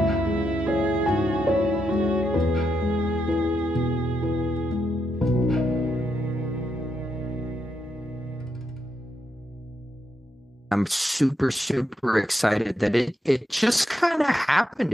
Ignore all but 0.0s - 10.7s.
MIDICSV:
0, 0, Header, 1, 3, 480
1, 0, Start_track
1, 0, Key_signature, 5, "major"
1, 0, Tempo, 803213
1, 887, Tempo, 860832
1, 1367, Time_signature, 3, 2, 24, 8
1, 1367, Tempo, 920245
1, 1847, Tempo, 949367
1, 2327, Tempo, 995025
1, 5461, End_track
2, 0, Start_track
2, 0, Title_t, "Cello"
2, 0, Program_c, 0, 42
2, 0, Note_on_c, 0, 64, 55
2, 398, Note_on_c, 0, 68, 54
2, 407, Note_off_c, 0, 64, 0
2, 633, Note_on_c, 0, 66, 49
2, 642, Note_off_c, 0, 68, 0
2, 882, Note_on_c, 0, 64, 47
2, 891, Note_off_c, 0, 66, 0
2, 1114, Note_on_c, 0, 66, 43
2, 1122, Note_off_c, 0, 64, 0
2, 1360, Note_off_c, 0, 66, 0
2, 1363, Note_on_c, 0, 68, 47
2, 2545, Note_off_c, 0, 68, 0
2, 2798, Note_on_c, 0, 51, 42
2, 4318, Note_off_c, 0, 51, 0
2, 5461, End_track
3, 0, Start_track
3, 0, Title_t, "Felt piano"
3, 0, Program_c, 1, 0
3, 0, Note_on_c, 1, 37, 46
3, 0, Note_on_c, 1, 76, 73
3, 28, Control_c, 1, 64, 127
3, 160, Note_on_c, 1, 56, 39
3, 405, Note_on_c, 1, 64, 36
3, 407, Note_on_c, 1, 73, 37
3, 543, Note_off_c, 1, 56, 0
3, 617, Note_off_c, 1, 76, 0
3, 619, Note_off_c, 1, 64, 0
3, 621, Note_off_c, 1, 73, 0
3, 634, Note_on_c, 1, 80, 57
3, 648, Note_on_c, 1, 44, 37
3, 866, Note_off_c, 1, 80, 0
3, 878, Note_on_c, 1, 73, 56
3, 891, Note_on_c, 1, 64, 40
3, 1030, Note_off_c, 1, 44, 0
3, 1102, Note_off_c, 1, 64, 0
3, 1128, Note_on_c, 1, 56, 33
3, 1341, Note_off_c, 1, 73, 0
3, 1343, Note_off_c, 1, 37, 0
3, 1364, Note_on_c, 1, 71, 48
3, 1370, Note_off_c, 1, 56, 0
3, 1370, Note_on_c, 1, 40, 39
3, 1377, Control_c, 1, 64, 0
3, 1460, Control_c, 1, 64, 127
3, 1612, Note_on_c, 1, 56, 32
3, 1851, Note_off_c, 1, 71, 0
3, 1854, Note_on_c, 1, 64, 30
3, 1859, Note_on_c, 1, 71, 32
3, 1993, Note_off_c, 1, 56, 0
3, 2068, Note_off_c, 1, 64, 0
3, 2070, Note_off_c, 1, 71, 0
3, 2092, Note_on_c, 1, 47, 29
3, 2332, Note_on_c, 1, 64, 28
3, 2335, Note_on_c, 1, 71, 34
3, 2472, Note_off_c, 1, 47, 0
3, 2549, Note_off_c, 1, 64, 0
3, 2550, Note_off_c, 1, 71, 0
3, 2568, Note_on_c, 1, 56, 30
3, 2789, Note_off_c, 1, 40, 0
3, 2806, Note_on_c, 1, 35, 29
3, 2807, Note_off_c, 1, 56, 0
3, 2808, Note_on_c, 1, 71, 49
3, 2818, Control_c, 1, 64, 0
3, 2842, Note_on_c, 1, 47, 29
3, 2875, Note_on_c, 1, 54, 29
3, 2908, Note_on_c, 1, 63, 30
3, 2935, Note_off_c, 1, 71, 0
3, 2935, Control_c, 1, 64, 127
3, 2942, Note_on_c, 1, 71, 29
3, 2979, Note_on_c, 1, 75, 30
3, 4325, Note_off_c, 1, 35, 0
3, 4361, Note_off_c, 1, 47, 0
3, 4394, Note_off_c, 1, 54, 0
3, 4428, Note_off_c, 1, 63, 0
3, 4461, Note_off_c, 1, 71, 0
3, 4498, Note_off_c, 1, 75, 0
3, 5461, End_track
0, 0, End_of_file